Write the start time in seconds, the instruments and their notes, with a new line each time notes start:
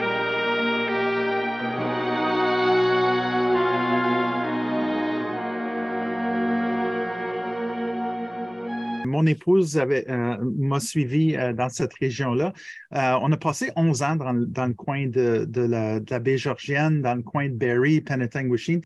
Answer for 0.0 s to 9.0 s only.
Already playing: double bass section A#1, harp A#2 D#4 A#4 D#5, cello section A#2, violin section D#5
0.00 viola section G3, clarinet A#4, violin section A#5
0.45 viola section A#3
0.89 clarinet G4, violin section G5
1.59 harp B2
1.64 harp D#4
1.68 harp G#4
1.73 clarinet F#4, harp D#5
1.77 double bass section B1, cello section B2, timpani B2, viola section D#4, violin section F#5 G#5
2.66 viola section F#3
3.54 clarinet F4, violin section F5
4.43 viola section G#3, clarinet D#4, violin section D#5
5.20 harp A#2
5.24 harp D#4
5.28 harp F#4
5.33 harp F#5
5.37 double bass section A#1, cello section A#2, viola section F#3, clarinet A#3, violin section A#4 F#5
8.69 violin section G#5